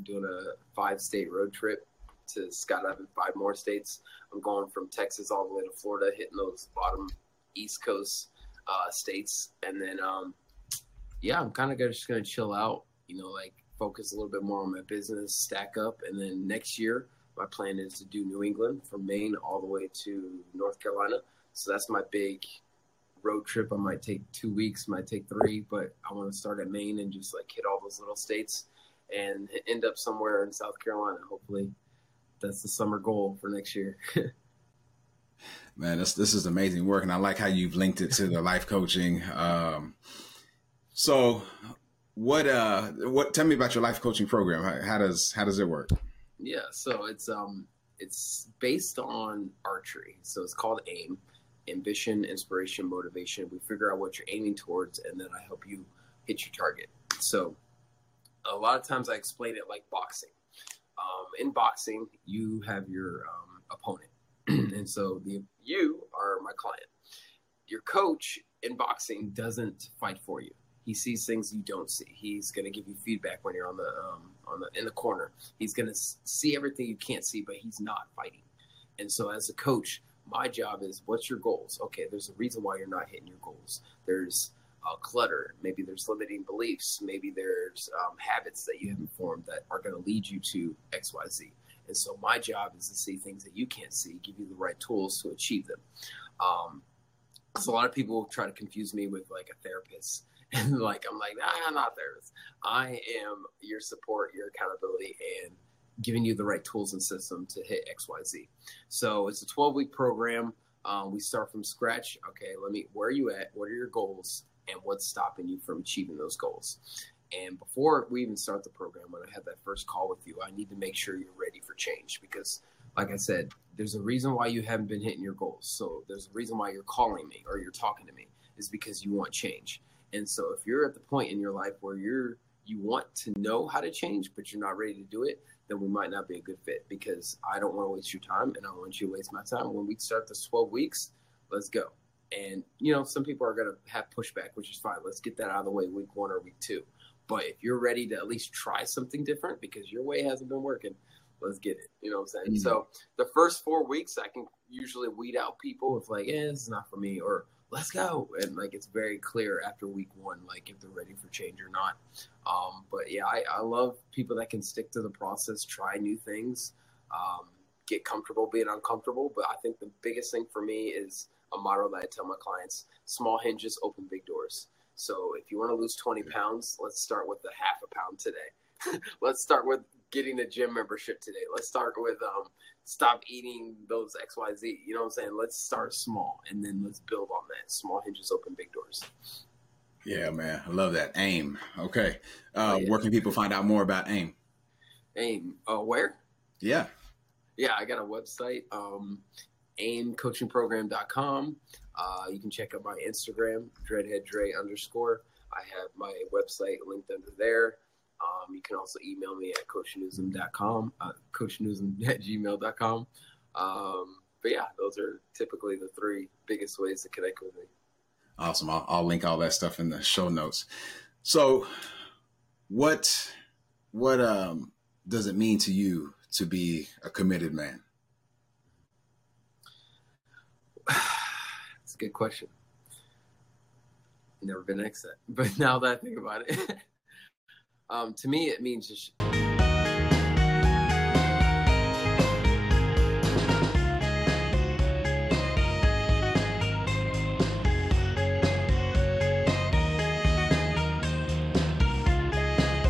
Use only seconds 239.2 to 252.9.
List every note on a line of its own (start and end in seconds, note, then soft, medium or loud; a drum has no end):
239.20 241.63 D#3 medium
239.20 239.33 G#3 medium
239.20 239.56 G#3 medium
239.20 239.33 A#3 loud
239.20 243.71 A#3 medium
239.20 239.33 D#4 loud
239.20 239.55 D#4 medium
239.20 239.31 G#4 medium
239.20 239.55 G#4 medium
239.20 239.56 A#4 medium
239.33 239.55 G#1 loud
239.33 239.58 A#3 medium
239.33 239.59 D#4 medium
239.33 239.59 G#4 medium
239.33 239.59 A#4 medium
239.33 closed hi-hat medium
239.33 tambourine soft
239.57 239.80 D#2 loud
239.57 239.85 D#3 medium
239.57 239.85 F#3 medium
239.57 241.64 F#3 medium
239.57 239.85 A#3 medium
239.57 241.62 D#4 medium
239.57 239.84 D#4 medium
239.57 241.62 F#4 medium
239.57 239.85 F#4 medium
239.57 241.63 A#4 medium
239.57 239.83 A#4 medium
239.57 240.08 D#5 loud
239.57 kick loud
239.57 closed hi-hat loud
239.84 240.10 A#3 soft
239.84 240.11 D#4 soft
239.84 240.10 G#4 medium
239.84 240.10 A#4 soft
239.84 closed hi-hat medium
239.84 tambourine medium
239.98 240.09 D#2 loud
240.10 240.32 D#2 loud
240.10 240.36 D#3 medium
240.10 240.37 F#3 medium
240.10 240.37 A#3 medium
240.10 240.36 D#4 medium
240.10 240.36 G#4 medium
240.10 240.35 A#4 loud
240.10 snare loud
240.10 closed hi-hat loud
240.10 tambourine medium
240.36 240.58 D#3 loud
240.36 240.62 A#3 soft
240.36 240.63 D#4 soft
240.36 240.86 F#4 medium
240.36 240.62 A#4 medium
240.36 240.66 F#5 loud
240.36 kick medium
240.36 closed hi-hat medium
240.36 tambourine soft
240.62 240.84 D#2 loud
240.62 240.89 F#3 medium
240.62 240.89 A#3 medium
240.62 240.89 D#4 medium
240.62 240.87 A#4 medium
240.62 240.92 G#5 loud
240.62 kick loud
240.62 closed hi-hat medium
240.62 tambourine soft
240.88 241.10 D#2 loud
240.88 241.14 A#3 soft
240.88 241.14 D#4 medium
240.88 241.15 G#4 medium
240.88 241.15 A#4 medium
240.88 241.70 F#5 loud
240.88 closed hi-hat medium
240.88 tambourine medium
241.14 241.36 D#2 loud
241.14 241.40 D#3 medium
241.14 241.41 F#3 medium
241.14 241.41 A#3 medium
241.14 241.40 D#4 medium
241.14 241.39 A#4 loud
241.14 241.41 C5 medium
241.14 snare loud
241.14 closed hi-hat loud
241.14 tambourine medium
241.40 241.62 D#2 loud
241.40 241.67 A#3 soft
241.40 241.66 D#4 soft
241.40 241.66 A#4 medium
241.40 kick loud
241.40 closed hi-hat medium
241.40 tambourine medium
241.65 241.88 G#1 medium
241.65 243.73 C3 medium
241.65 241.93 G#3 medium
241.65 243.73 G#3 medium
241.65 243.70 C4 medium
241.65 241.93 C4 medium
241.65 241.93 D#4 medium
241.65 243.70 G#4 medium
241.65 242.04 A#4 medium
241.65 243.71 A#4 medium
241.65 241.91 A#4 medium
241.65 242.22 D#5 loud
241.65 kick loud
241.65 closed hi-hat loud
241.65 tambourine soft
241.92 242.18 C4 soft
241.92 242.19 D#4 soft
241.92 242.18 A#4 medium
241.92 closed hi-hat medium
241.92 tambourine medium
242.05 242.16 G#1 medium
242.05 242.19 G#4 medium
242.18 242.40 G#1 medium
242.18 242.45 G#3 medium
242.18 242.45 C4 medium
242.18 242.45 D#4 medium
242.18 242.44 A#4 medium
242.18 242.44 C5 medium
242.18 242.46 C5 loud
242.18 snare loud
242.18 closed hi-hat loud
242.18 tambourine medium
242.44 242.72 G#2 loud
242.44 242.71 C4 soft
242.44 242.72 D#4 medium
242.44 242.70 A#4 medium
242.44 242.71 A#4 medium
242.44 243.46 A#4 medium
242.44 kick medium
242.44 closed hi-hat medium
242.44 tambourine soft
242.71 242.92 G#1 loud
242.71 242.97 G#3 medium
242.71 242.97 C4 medium
242.71 242.97 D#4 medium
242.71 243.45 G#4 medium
242.71 242.96 A#4 medium
242.71 kick loud
242.71 closed hi-hat medium
242.71 tambourine soft
242.96 243.18 G#1 medium
242.96 243.22 C4 soft
242.96 243.22 D#4 medium
242.96 243.23 A#4 medium
242.96 kick loud
242.96 closed hi-hat medium
242.96 tambourine medium
243.23 243.44 G#1 loud
243.23 243.49 G#3 medium
243.23 243.49 C4 medium
243.23 243.48 D#4 medium
243.23 243.47 A#4 medium
243.23 snare medium
243.23 tambourine medium
243.36 snare medium
243.48 243.69 G#1 medium
243.48 243.75 C4 medium
243.48 243.75 D#4 medium
243.48 243.74 A#4 medium
243.48 243.75 A#4 medium
243.48 snare medium
243.48 tambourine medium
243.62 snare medium
243.74 243.96 C#2 medium
243.74 244.00 C#3 medium
243.74 244.01 F3 medium
243.74 244.01 G#3 medium
243.74 244.00 D#4 medium
243.74 244.00 F4 medium
243.74 243.98 F4 medium
243.74 kick loud
243.74 closed hi-hat medium
244.00 244.22 C#2 medium
244.00 244.26 G#3 soft
244.00 244.26 D#4 soft
244.00 244.26 F4 soft
244.00 244.26 G#4 medium
244.00 244.54 D#5 medium
244.00 snare soft
244.00 closed hi-hat soft
244.25 244.48 C#2 medium
244.25 244.52 C#3 medium
244.25 244.52 F3 medium
244.25 244.53 D#4 medium
244.25 244.51 F4 medium
244.25 244.53 G#4 medium
244.25 snare medium
244.25 closed hi-hat medium
244.52 244.74 C#2 medium
244.52 244.78 G#3 soft
244.52 244.79 D#4 soft
244.52 244.78 F4 medium
244.52 245.02 F#4 medium
244.52 244.78 C5 medium
244.52 kick medium
244.52 closed hi-hat medium
244.78 245.00 C#2 medium
244.78 245.04 F3 soft
244.78 245.05 G#3 medium
244.78 245.03 D#4 medium
244.78 245.02 F4 medium
244.78 245.33 C#5 medium
244.78 kick medium
244.78 closed hi-hat medium
245.03 245.26 C#2 medium
245.03 245.30 G#3 soft
245.03 245.30 D#4 soft
245.03 245.30 F4 medium
245.03 245.31 G#4 medium
245.03 closed hi-hat medium
245.30 245.52 C#2 medium
245.30 245.56 C#3 medium
245.30 245.56 F3 medium
245.30 245.57 G#3 medium
245.30 245.55 F4 medium
245.30 245.56 C5 medium
245.30 245.57 D#5 medium
245.30 snare medium
245.30 closed hi-hat medium
245.56 245.78 F#1 medium
245.56 245.82 G#3 soft
245.56 245.82 D#4 soft
245.56 245.83 F4 soft
245.56 245.83 A#4 medium
245.56 247.09 D#5 loud
245.56 kick medium
245.56 open hi-hat medium
245.82 246.04 G#1 medium
245.82 246.08 G#2 medium
245.82 246.09 D#3 medium
245.82 246.09 F#3 medium
245.82 246.07 C4 medium
245.82 246.06 D#4 medium
245.82 246.19 G#4 medium
245.82 kick loud
245.82 closed hi-hat medium
246.08 246.30 G#1 medium
246.08 246.33 F#3 soft
246.08 246.34 C4 soft
246.08 246.34 D#4 medium
246.08 kick medium
246.08 closed hi-hat soft
246.22 246.35 F#4 medium
246.34 246.56 G#1 medium
246.34 246.60 G#2 medium
246.34 246.60 D#3 medium
246.34 246.61 F#3 medium
246.34 246.60 C4 medium
246.34 246.59 D#4 medium
246.34 246.61 G#4 medium
246.34 snare loud
246.34 closed hi-hat medium
246.60 246.82 G#1 medium
246.60 246.86 F#3 soft
246.60 246.87 C4 medium
246.60 246.86 D#4 medium
246.60 246.87 A#4 medium
246.60 closed hi-hat medium
246.86 247.08 G#1 loud
246.86 247.12 D#3 medium
246.86 247.13 F#3 medium
246.86 247.13 C4 medium
246.86 247.11 D#4 medium
246.86 247.61 C5 medium
246.86 closed hi-hat medium
247.12 247.34 G#1 medium
247.12 247.38 F#3 soft
247.12 247.38 C4 medium
247.12 247.39 D#4 medium
247.12 closed hi-hat medium
247.38 247.60 G#1 medium
247.38 247.64 G#2 medium
247.38 247.65 D#3 medium
247.38 247.65 F#3 medium
247.38 247.64 C4 medium
247.38 247.63 D#4 medium
247.38 snare loud
247.38 closed hi-hat medium
247.64 247.86 F1 medium
247.64 247.90 F#3 soft
247.64 247.91 C4 medium
247.64 247.90 D#4 medium
247.64 247.91 G#4 medium
247.64 kick loud
247.64 open hi-hat medium
247.90 248.12 F#1 medium
247.90 248.16 F#2 medium
247.90 248.17 C#3 medium
247.90 248.17 F#3 medium
247.90 248.16 A#3 medium
247.90 248.15 C#4 medium
247.90 248.16 F#4 medium
247.90 kick loud
247.90 closed hi-hat medium
248.16 248.38 F#1 medium
248.16 248.42 F#3 soft
248.16 248.41 A#3 soft
248.16 248.42 C#4 medium
248.16 248.41 G#4 medium
248.16 248.70 C#5 medium
248.16 closed hi-hat soft
248.41 248.64 F#1 medium
248.41 248.68 F#2 medium
248.41 248.68 C#3 medium
248.41 248.69 F#3 medium
248.41 248.68 A#3 medium
248.41 248.67 C#4 medium
248.41 248.68 G#4 medium
248.41 snare loud
248.41 closed hi-hat medium
248.68 248.90 F#1 medium
248.68 248.93 F#3 soft
248.68 248.94 A#3 soft
248.68 248.94 C#4 soft
248.68 249.18 F#4 medium
248.68 248.97 C5 medium
248.68 kick medium
248.68 closed hi-hat medium
248.93 249.16 F#1 medium
248.93 249.20 C#3 soft
248.93 249.21 F#3 medium
248.93 249.20 A#3 medium
248.93 249.18 C#4 medium
248.93 249.49 C#5 loud
248.93 kick medium
248.93 closed hi-hat medium
249.19 249.42 F#1 medium
249.19 249.46 F#3 soft
249.19 249.46 A#3 soft
249.19 249.46 C#4 medium
249.19 249.47 G#4 medium
249.19 closed hi-hat medium
249.46 249.68 F#1 loud
249.46 249.73 F#2 medium
249.46 249.73 C#3 medium
249.46 249.73 F#3 medium
249.46 249.73 A#3 medium
249.46 249.72 C#4 medium
249.46 249.73 C5 medium
249.46 249.72 D#5 loud
249.46 snare medium
249.46 closed hi-hat medium
249.72 250.15 D#2 medium
249.72 249.98 F#3 soft
249.72 249.98 A#3 soft
249.72 249.99 D#4 medium
249.72 249.99 A#4 medium
249.72 251.25 D#5 loud
249.72 kick medium
249.72 open hi-hat medium
249.98 250.25 D#3 medium
249.98 250.25 F#3 medium
249.98 250.25 A#3 medium
249.98 250.24 D#4 medium
249.98 250.36 G#4 medium
249.98 closed hi-hat loud
250.25 250.46 D#2 medium
250.25 250.50 F#3 soft
250.25 250.51 A#3 soft
250.25 250.51 D#4 medium
250.25 kick medium
250.25 snare soft
250.25 closed hi-hat soft
250.38 250.50 F#4 medium
250.50 250.72 D#2 medium
250.50 250.77 D#3 medium
250.50 250.77 F#3 medium
250.50 250.76 A#3 medium
250.50 250.75 D#4 medium
250.50 250.77 G#4 medium
250.50 snare loud
250.50 closed hi-hat medium
250.76 250.98 D#2 loud
250.76 251.01 F#3 soft
250.76 251.02 A#3 medium
250.76 251.03 D#4 medium
250.76 251.03 A#4 medium
250.76 closed hi-hat medium
251.01 251.24 D#2 medium
251.01 251.28 D#3 medium
251.01 251.29 F#3 medium
251.01 251.28 A#3 medium
251.01 251.26 D#4 medium
251.01 251.77 C5 medium
251.01 closed hi-hat medium
251.27 251.50 D#2 medium
251.27 251.53 F#3 soft
251.27 251.54 A#3 soft
251.27 251.54 D#4 medium
251.27 closed hi-hat medium
251.54 251.76 D#2 medium
251.54 251.80 D#3 medium
251.54 251.81 F#3 medium
251.54 251.80 A#3 medium
251.54 251.78 D#4 medium
251.54 snare loud
251.54 closed hi-hat medium
251.79 252.02 C2 medium
251.79 252.06 F#3 soft
251.79 252.07 A#3 medium
251.79 252.06 D#4 medium
251.79 252.07 A#4 medium
251.79 kick loud
251.79 open hi-hat medium
252.06 252.28 C#2 medium
252.06 252.32 C#3 medium
252.06 252.33 F3 medium
252.06 252.31 G#3 medium
252.06 252.29 D#4 medium
252.06 252.32 F4 medium
252.06 kick loud
252.06 closed hi-hat medium
252.31 252.54 C#2 medium
252.31 252.56 F3 soft
252.31 252.57 G#3 medium
252.31 252.58 D#4 soft
252.31 252.57 G#4 medium
252.31 252.86 D#5 loud
252.31 closed hi-hat soft
252.57 252.80 C#2 medium
252.57 252.84 C#3 medium
252.57 252.84 F3 medium
252.57 252.83 G#3 medium
252.57 252.82 D#4 medium
252.57 252.84 G#4 medium
252.57 snare loud
252.57 closed hi-hat medium
252.83 252.89 C#2 medium
252.83 252.89 F3 soft
252.83 252.89 G#3 soft
252.83 252.89 D#4 soft
252.83 252.89 F#4 medium
252.83 252.89 C5 medium
252.83 kick medium
252.83 closed hi-hat medium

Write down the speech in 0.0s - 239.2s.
doing a five state road trip to skydive in five more states. I'm going from Texas all the way to Florida, hitting those bottom East Coast uh, states, and then um, yeah, I'm kind of just gonna chill out. You know, like focus a little bit more on my business, stack up, and then next year my plan is to do New England from Maine all the way to North Carolina. So that's my big road trip. I might take two weeks, might take three, but I want to start at Maine and just like hit all those little states and end up somewhere in South Carolina. Hopefully, that's the summer goal for next year. Man, this this is amazing work, and I like how you've linked it to the life coaching. Um, so, what uh, what? Tell me about your life coaching program. How, how does how does it work? Yeah, so it's um it's based on archery. So it's called AIM ambition, inspiration, motivation. We figure out what you're aiming towards, and then I help you hit your target. So, a lot of times I explain it like boxing. Um, in boxing, you have your um, opponent, and so the you are my client. Your coach in boxing doesn't fight for you. He sees things you don't see. He's going to give you feedback when you're on the um, on the in the corner. He's going to see everything you can't see, but he's not fighting. And so, as a coach, my job is what's your goals? Okay, there's a reason why you're not hitting your goals. There's uh, clutter. Maybe there's limiting beliefs. Maybe there's um, habits that you haven't formed that are going to lead you to X, Y, Z. And so my job is to see things that you can't see, give you the right tools to achieve them. Um, a lot of people try to confuse me with like a therapist. And like I'm like, nah, I'm not a therapist. I am your support, your accountability, and giving you the right tools and system to hit XYZ. So it's a 12 week program. Um, we start from scratch. Okay, let me, where are you at? What are your goals? And what's stopping you from achieving those goals? And before we even start the program, when I have that first call with you, I need to make sure you're ready for change because, like I said, there's a reason why you haven't been hitting your goals. So there's a reason why you're calling me or you're talking to me is because you want change. And so if you're at the point in your life where you're you want to know how to change, but you're not ready to do it, then we might not be a good fit because I don't want to waste your time and I don't want you to waste my time. When we start this 12 weeks, let's go. And, you know, some people are going to have pushback, which is fine. Let's get that out of the way week one or week two. But if you're ready to at least try something different because your way hasn't been working, let's get it. You know what I'm saying? Mm-hmm. So the first four weeks, I can usually weed out people with like, "Yeah, this is not for me," or "Let's go," and like it's very clear after week one, like if they're ready for change or not. Um, but yeah, I, I love people that can stick to the process, try new things, um, get comfortable being uncomfortable. But I think the biggest thing for me is a motto that I tell my clients: small hinges open big doors. So if you want to lose 20 pounds, let's start with a half a pound today. let's start with getting a gym membership today. Let's start with um, stop eating those XYZ. You know what I'm saying? Let's start small and then let's build on that. Small hinges open big doors. Yeah, man. I love that. AIM. Okay. Uh, oh, yeah. Where can people find out more about AIM? AIM. Uh, where? Yeah. Yeah, I got a website, um, aimcoachingprogram.com. Uh, you can check out my Instagram, dredheaddre underscore. I have my website linked under there. Um, you can also email me at coachnuzum.com, uh, coachnuzum at gmail.com. Um, but yeah, those are typically the three biggest ways to connect with me. Awesome. I'll, I'll link all that stuff in the show notes. So what, what, um, does it mean to you to be a committed man? It's a good question. Never been asked that, but now that I think about it, um, to me it means just